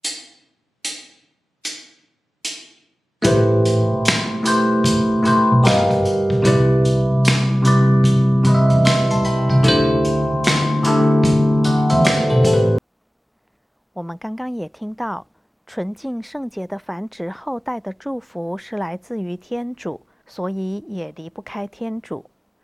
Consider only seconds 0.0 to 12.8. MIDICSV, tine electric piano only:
0, 0, Header, 1, 2, 480
1, 0, Start_track
1, 0, Key_signature, 0, "minor"
1, 0, Tempo, 800000
1, 28, Time_signature, 4, 2, 24, 8
1, 7671, End_track
2, 0, Start_track
2, 0, Title_t, "Tine electric piano"
2, 0, Program_c, 0, 4
2, 1934, Note_on_c, 0, 57, 71
2, 1942, Note_on_c, 0, 64, 78
2, 1950, Note_on_c, 0, 67, 77
2, 1956, Note_on_c, 0, 71, 74
2, 1962, Note_on_c, 0, 72, 80
2, 2052, Control_c, 0, 64, 127
2, 2597, Note_off_c, 0, 57, 0
2, 2601, Note_off_c, 0, 64, 0
2, 2605, Note_off_c, 0, 67, 0
2, 2608, Note_off_c, 0, 71, 0
2, 2611, Note_off_c, 0, 72, 0
2, 2657, Note_on_c, 0, 57, 67
2, 2666, Note_on_c, 0, 64, 66
2, 2672, Note_on_c, 0, 67, 62
2, 2680, Note_on_c, 0, 71, 64
2, 2686, Note_on_c, 0, 72, 75
2, 3100, Note_off_c, 0, 57, 0
2, 3104, Note_off_c, 0, 64, 0
2, 3107, Note_off_c, 0, 67, 0
2, 3111, Note_off_c, 0, 71, 0
2, 3114, Note_off_c, 0, 72, 0
2, 3136, Note_on_c, 0, 57, 68
2, 3144, Note_on_c, 0, 64, 61
2, 3151, Note_on_c, 0, 67, 54
2, 3159, Note_on_c, 0, 71, 61
2, 3166, Note_on_c, 0, 72, 66
2, 3375, Note_off_c, 0, 67, 0
2, 3377, Note_on_c, 0, 55, 67
2, 3382, Note_off_c, 0, 57, 0
2, 3383, Note_on_c, 0, 67, 68
2, 3386, Note_off_c, 0, 64, 0
2, 3387, Note_off_c, 0, 71, 0
2, 3388, Note_on_c, 0, 70, 63
2, 3394, Note_on_c, 0, 71, 61
2, 3395, Control_c, 0, 64, 0
2, 3397, Note_off_c, 0, 72, 0
2, 3399, Note_on_c, 0, 75, 64
2, 3405, Note_on_c, 0, 77, 79
2, 3484, Control_c, 0, 64, 127
2, 3820, Note_off_c, 0, 55, 0
2, 3823, Note_off_c, 0, 67, 0
2, 3825, Note_off_c, 0, 70, 0
2, 3828, Note_off_c, 0, 71, 0
2, 3831, Note_off_c, 0, 75, 0
2, 3834, Note_off_c, 0, 77, 0
2, 3854, Note_on_c, 0, 48, 80
2, 3862, Note_on_c, 0, 55, 75
2, 3870, Note_on_c, 0, 64, 78
2, 3876, Control_c, 0, 64, 0
2, 3877, Note_on_c, 0, 71, 72
2, 3885, Note_on_c, 0, 74, 90
2, 3971, Control_c, 0, 64, 127
2, 4517, Note_off_c, 0, 48, 0
2, 4521, Note_off_c, 0, 55, 0
2, 4525, Note_off_c, 0, 64, 0
2, 4529, Note_off_c, 0, 71, 0
2, 4533, Note_off_c, 0, 74, 0
2, 4575, Note_on_c, 0, 48, 72
2, 4583, Note_on_c, 0, 55, 68
2, 4591, Note_on_c, 0, 64, 67
2, 4598, Note_on_c, 0, 71, 64
2, 4606, Note_on_c, 0, 74, 83
2, 5019, Note_off_c, 0, 48, 0
2, 5023, Note_off_c, 0, 55, 0
2, 5027, Note_off_c, 0, 64, 0
2, 5030, Note_off_c, 0, 71, 0
2, 5034, Note_off_c, 0, 74, 0
2, 5060, Note_on_c, 0, 48, 68
2, 5067, Note_on_c, 0, 55, 59
2, 5074, Note_on_c, 0, 64, 56
2, 5081, Note_on_c, 0, 71, 52
2, 5087, Note_on_c, 0, 75, 47
2, 5127, Note_off_c, 0, 75, 0
2, 5127, Note_on_c, 0, 76, 68
2, 5313, Note_on_c, 0, 88, 49
2, 5314, Note_on_c, 0, 84, 42
2, 5337, Note_off_c, 0, 76, 0
2, 5454, Note_off_c, 0, 84, 0
2, 5454, Note_off_c, 0, 88, 0
2, 5465, Note_on_c, 0, 84, 59
2, 5467, Note_on_c, 0, 81, 53
2, 5546, Note_off_c, 0, 84, 0
2, 5547, Note_off_c, 0, 81, 0
2, 5550, Note_on_c, 0, 83, 60
2, 5555, Note_on_c, 0, 79, 44
2, 5692, Note_off_c, 0, 83, 0
2, 5694, Note_off_c, 0, 79, 0
2, 5701, Note_on_c, 0, 79, 48
2, 5704, Note_on_c, 0, 76, 42
2, 5720, Note_off_c, 0, 48, 0
2, 5724, Note_off_c, 0, 55, 0
2, 5727, Note_off_c, 0, 64, 0
2, 5731, Note_off_c, 0, 71, 0
2, 5779, Note_on_c, 0, 50, 90
2, 5786, Note_on_c, 0, 57, 76
2, 5794, Note_on_c, 0, 64, 83
2, 5796, Control_c, 0, 64, 0
2, 5801, Note_on_c, 0, 67, 69
2, 5810, Note_on_c, 0, 72, 104
2, 5913, Control_c, 0, 64, 127
2, 5928, Note_off_c, 0, 79, 0
2, 5929, Note_off_c, 0, 76, 0
2, 6440, Note_off_c, 0, 50, 0
2, 6443, Note_off_c, 0, 57, 0
2, 6447, Note_off_c, 0, 64, 0
2, 6451, Note_off_c, 0, 67, 0
2, 6455, Note_off_c, 0, 72, 0
2, 6498, Note_on_c, 0, 50, 76
2, 6505, Note_on_c, 0, 57, 68
2, 6512, Note_on_c, 0, 64, 69
2, 6519, Note_on_c, 0, 67, 72
2, 6526, Note_on_c, 0, 69, 79
2, 6940, Note_off_c, 0, 50, 0
2, 6944, Note_off_c, 0, 57, 0
2, 6947, Note_off_c, 0, 64, 0
2, 6951, Note_off_c, 0, 67, 0
2, 6954, Note_off_c, 0, 69, 0
2, 6992, Note_on_c, 0, 78, 48
2, 6995, Note_on_c, 0, 74, 39
2, 7133, Note_off_c, 0, 78, 0
2, 7135, Note_off_c, 0, 74, 0
2, 7140, Note_on_c, 0, 76, 61
2, 7144, Note_on_c, 0, 72, 51
2, 7224, Note_off_c, 0, 76, 0
2, 7226, Note_off_c, 0, 72, 0
2, 7230, Note_on_c, 0, 74, 56
2, 7235, Note_on_c, 0, 71, 45
2, 7372, Note_off_c, 0, 74, 0
2, 7375, Note_off_c, 0, 71, 0
2, 7380, Note_on_c, 0, 72, 56
2, 7383, Note_on_c, 0, 69, 49
2, 7453, Note_on_c, 0, 45, 58
2, 7460, Note_on_c, 0, 57, 58
2, 7467, Note_on_c, 0, 60, 66
2, 7474, Note_off_c, 0, 69, 0
2, 7474, Note_on_c, 0, 67, 57
2, 7476, Control_c, 0, 64, 0
2, 7482, Note_on_c, 0, 69, 59
2, 7521, Note_on_c, 0, 71, 77
2, 7524, Note_off_c, 0, 69, 0
2, 7562, Control_c, 0, 64, 127
2, 7607, Note_off_c, 0, 72, 0
2, 7671, Note_off_c, 0, 45, 0
2, 7671, Note_off_c, 0, 57, 0
2, 7671, Note_off_c, 0, 60, 0
2, 7671, Note_off_c, 0, 67, 0
2, 7671, Note_off_c, 0, 71, 0
2, 7671, End_track
0, 0, End_of_file